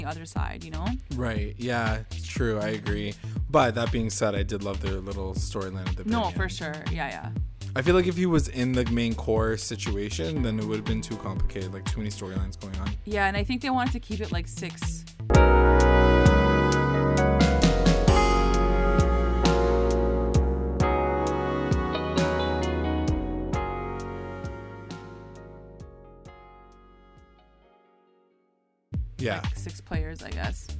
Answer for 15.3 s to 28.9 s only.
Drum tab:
CC |------------|x-----------|------------|------------|
HH |x-x-x-x-x-x-|--x-x-x-x-x-|x-x-x-x-x-x-|x-x-x-x-x-x-|
SD |---------ooo|------o-----|------o-----|------o-----|
BD |o---o-------|o---o-----o-|o---o-----o-|o---o-----o-|

CC |------------|
HH |x-x-x-------|
SD |------------|
BD |o---o-------|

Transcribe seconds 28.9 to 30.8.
Yeah, six players, I guess.